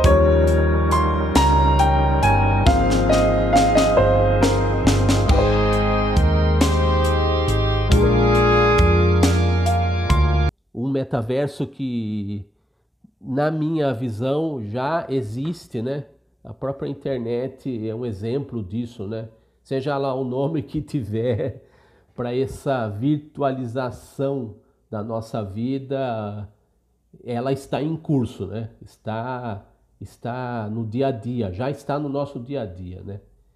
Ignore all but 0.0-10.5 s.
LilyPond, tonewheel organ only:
\new Staff \with { instrumentName = "Tonewheel organ" } { \time 6/8 \key aes \major \tempo 4. = 46 <g des' ees' bes'>2. | <f c' ees' aes'>2. | <aes ees'' g'' c'''>2. | <bes' f'' aes'' d'''>2. | }